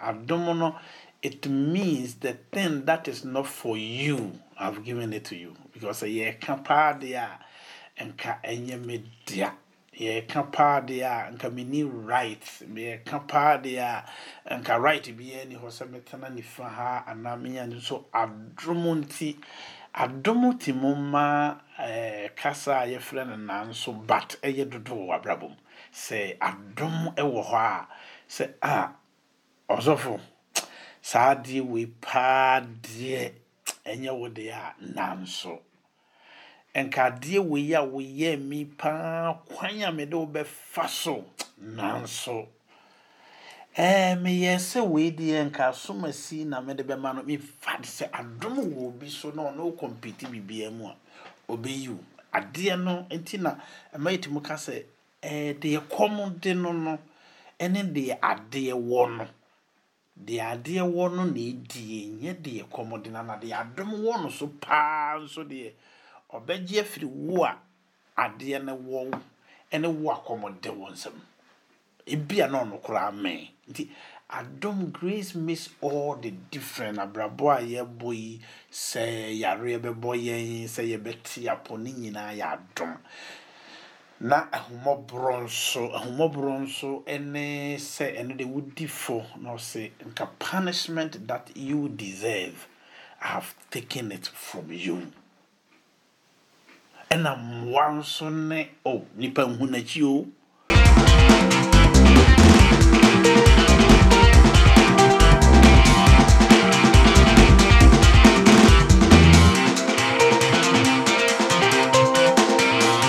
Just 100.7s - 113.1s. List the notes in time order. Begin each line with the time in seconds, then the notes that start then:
Already playing: C4 E4 A#4
100.75 A#3, kick, shaker
100.85 C2, kick, ride, shaker
100.97 snare, low conga
101.07 F3, kick, ride, shaker
101.18 A#2, kick, shaker
101.29 C3, snare, ride, shaker
101.40 ride, high conga
101.51 C3, ride, shaker
101.63 shaker
101.72 G1 E3, ride, shaker
101.84 ride, low conga
101.94 C2, ride, shaker
102.06 C3, snare, shaker
102.16 E2 A#2, snare, ride, shaker
102.27 A#1 C4, kick, shaker
102.37 E2, snare, ride, shaker
102.43 snare, ride
102.49 snare, ride, high conga, shaker
102.54 snare, ride
102.59 C2 C3 A#3 G4, kick, ride, shaker
102.71 snare, low conga
102.81 kick, ride, shaker
102.93 snare, shaker
103.03 A#2, snare, ride, shaker
103.14 high conga
103.24 C3 A#4, ride, shaker
103.35 A#4, snare, shaker
103.46 C3, kick, ride, shaker
103.57 E3, snare
103.68 C2 F3, ride, shaker
103.79 G1 A#2, snare, shaker
103.89 G1 C3, snare, ride, shaker
104.00 kick, high conga, shaker
104.11 G3 A#4, snare, ride, shaker
104.22 A#3, kick, shaker
104.33 C2, kick, ride, shaker
104.44 snare, low conga
104.55 F3, kick, ride, shaker
104.66 A#2, kick, shaker
104.76 C3, snare, ride, shaker
104.87 ride, high conga
104.98 C3 G4, ride, shaker
105.10 G4, shaker
105.20 G1 E3, ride, shaker
105.31 ride, low conga
105.42 C2, ride, shaker
105.53 snare, shaker
105.63 G3, snare, ride, shaker
105.75 A#2, kick, shaker
105.85 G1, snare, open hi-hat, shaker
105.96 high conga, shaker
106.07 C2 C3, kick, ride, shaker
106.18 snare, low conga
106.28 kick, ride, shaker
106.40 snare, shaker
106.50 A#2, snare, ride, shaker
106.62 high conga
106.72 C3, ride, shaker
106.84 snare, shaker
106.94 C3, kick, ride, shaker
107.05 E3, snare
107.16 C2 F3, ride, shaker
107.27 G1 A#2, snare, shaker
107.37 G1 C3, snare, ride, shaker
107.48 kick, high conga, shaker
107.59 G3, snare, ride, shaker
107.70 A#3, kick, shaker
107.80 C2, kick, ride, shaker
107.92 snare, low conga, shaker
108.02 F3, kick, ride, shaker
108.14 A#2, kick, shaker
108.24 C3, snare, ride, shaker
108.36 ride, high conga, shaker
108.46 C3, snare, ride, shaker
108.52 snare, ride
108.58 snare, ride, shaker
108.63 snare, ride
108.68 E3, kick, ride, shaker
108.80 low conga, shaker
108.90 kick, ride, high conga, shaker
109.01 E2, snare, shaker
109.11 E2 G3, snare, ride, shaker
109.23 A#2, low conga, shaker
109.33 snare, open hi-hat, shaker
109.45 high conga, shaker
109.55 C3 C4 E4 A#4, ride, shaker
109.66 snare, shaker
109.76 ride, shaker
109.88 snare, shaker
109.98 A#2, ride, shaker
110.20 C3 A#4, ride, shaker
110.31 A#4, snare, shaker
110.41 C3, ride, shaker
110.53 E3, snare, shaker
110.63 F3, ride, shaker
110.74 A#2, snare, shaker
110.85 C3, ride, shaker
111.06 G3, snare, ride, shaker
111.18 A#3, shaker
111.28 ride, shaker
111.39 snare, shaker
111.50 F3, ride, shaker
111.61 A#2 G4, shaker
111.72 C3 G4, ride, shaker
111.83 ride
111.93 C3 C5, ride, shaker
112.05 shaker
112.15 E3, ride, shaker
112.26 ride, shaker
112.37 snare, ride, shaker
112.49 snare, shaker
112.59 G3, ride, shaker
112.70 A#2
112.81 snare, open hi-hat, shaker
112.92 shaker
113.02 C3, ride, shaker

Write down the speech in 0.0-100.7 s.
adom no it means the thing that is not for you i've given it to you. Because ɛyɛ ka paa deɛ a nka ɛnyɛ me dea yɛka paa deɛ a right. Yɛka paa deɛ a ni hɔ sɛ metena nifa ha anaa adom ti mu ma eh, kasa a yɛfrɛ no nanso but ɛyɛ dodo wɔ abrabɔ mu. Sɛ adom wɔ hɔ a sɛ a ɔsɔfo saa adeɛ wei paa deɛ ɛnyɛ wo deɛ a nanso nkadeɛ wei a woyɛ mi paa kwan a mede wo bɛfa so nanso ɛɛ meyɛ sɛ wei deɛ nka asom asi na mede bɛma no mefa sɛ adom wɔ obi so na ɔno wokɔmpiti biribiaa mu a ɔbɛyi wo adeɛ no nti na ɛma yɛtumi ka sɛ ɛɛ deɛ kɔm de no no ɛne deɛ adeɛ wɔ no. Deɛ adeɛ wɔ no na ɛdi ɛnyɛ deɛ kɔm de no na deɛ adom wɔ no so paa nso deɛ ɔbɛgye afiri wo a adeɛ no wɔ wo wo a wɔ nsam ebia na ɔno koraa mɛn. Nti adom grace makes all the different abrabɔ a yɛbɔ yi sɛ yare bɛbɔ yɛn sɛ yɛbɛte apɔ ne nyinaa yɛ adom. Na ahomɔborɔ nso ahomɔborɔ nso ne sɛ ɛno de wodi fo na ɔsɛ nka punishment that you deserve i have taken it from you. Ɛna mmoa nso ne o oh, nipa nhu n'akyi o.